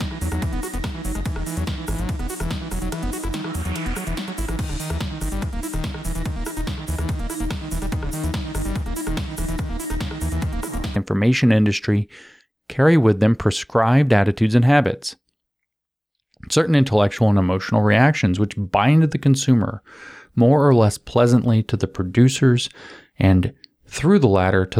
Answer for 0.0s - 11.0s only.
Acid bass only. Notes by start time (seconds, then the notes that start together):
0.01 D#3
0.11 E3
0.21 F#3
0.32 F#3
0.42 E3
0.53 B3
0.63 F#4
0.73 B3
0.84 E3
0.94 E3
1.05 F#3
1.15 G#3
1.26 E3
1.36 D#3
1.46 E3
1.57 F#3
1.67 D#3
1.78 E3
1.88 E3
1.98 F#3
2.09 E3
2.19 B3
2.30 F#4
2.40 E3
2.51 D#3
2.61 E3
2.71 F#3
2.82 F#3
2.92 E3
3.03 B3
3.13 F#4
3.24 E4
3.34 D#3
3.44 E3
3.55 F#3
3.65 F#3
3.76 E3
3.86 B3
3.96 F#3
4.07 E3
4.17 F#3
4.28 F#3
4.38 E4
4.48 E3
4.59 D#3
4.69 C#3
4.80 D#3
4.90 E3
5.01 C#3
5.11 D#3
5.21 D#3
5.32 G3
5.42 D#3
5.53 A#3
5.63 E4
5.73 D#3
5.94 D#3
6.05 E3
6.15 E3
6.26 D#3
6.36 A#3
6.46 E4
6.57 D#4
6.67 C#3
6.78 D#3
6.88 E3
6.99 E3
7.09 D#3
7.19 A#3
7.30 E4
7.40 A#3
7.51 D#3
7.61 D#3
7.71 E3
7.82 G3
7.92 D#3
8.03 C#3
8.13 D#3
8.23 E3
8.34 C#3
8.44 D#3
8.55 D#3
8.65 G3
8.76 D#3
8.86 A#3
8.96 E4
9.07 D#3
9.17 C#3
9.28 D#3
9.38 E3
9.48 E3
9.69 A#3
9.80 E4
9.90 D#4
10.01 C#3
10.11 D#3
10.21 E3
10.32 E3
10.42 D#3
10.53 A#3
10.63 E4
10.73 A#3
10.84 D#3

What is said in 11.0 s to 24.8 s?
information industry carry with them prescribed attitudes and habits. Certain intellectual and emotional reactions which bind the consumer more or less pleasantly to the producers and through the latter to